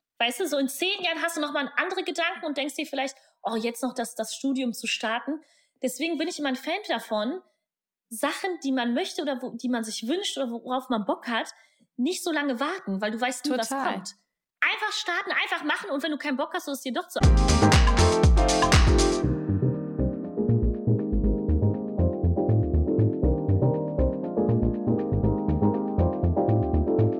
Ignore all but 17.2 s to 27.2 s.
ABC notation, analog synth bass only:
X:1
M:4/4
L:1/16
Q:"Swing 16ths" 1/4=120
K:Fdor
V:1 name="Analog synth bass" clef=bass
A,,, z E,, A,, z2 F,, z4 F,,, F,,, z3 | C,, z G,, C, z2 C,, z3 B,, B,,, z B,, z A,,, | A,,, z E,, A,, z2 F,, z F,, z =A,, E,, E,, z A,, z | C,, z G,, C, z2 C,, z3 B,, B,,, z B,, z A,,, |
A,,, z E,, A,, z2 F,, z F,, z =A,, E,, E,, z A,, z |]